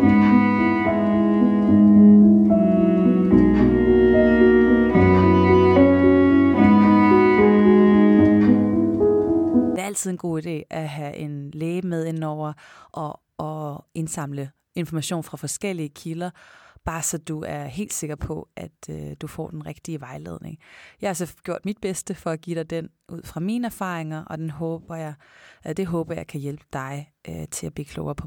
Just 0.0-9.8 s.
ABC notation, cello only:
X:1
M:4/4
L:1/8
Q:1/4=74
K:Elyd
V:1 name="Cello"
B,2 G,3 z F,2 | G, A,3 B,2 C2 | B,2 G,3 z3 |]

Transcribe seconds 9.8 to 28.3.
det er altid en god idé at have en læge med indover og, og indsamle information fra forskellige kilder, bare så du er helt sikker på, at øh, du får den rigtige vejledning. Jeg har så gjort mit bedste for at give dig den ud fra mine erfaringer, og den håber jeg, øh, det håber jeg kan hjælpe dig øh, til at blive klogere på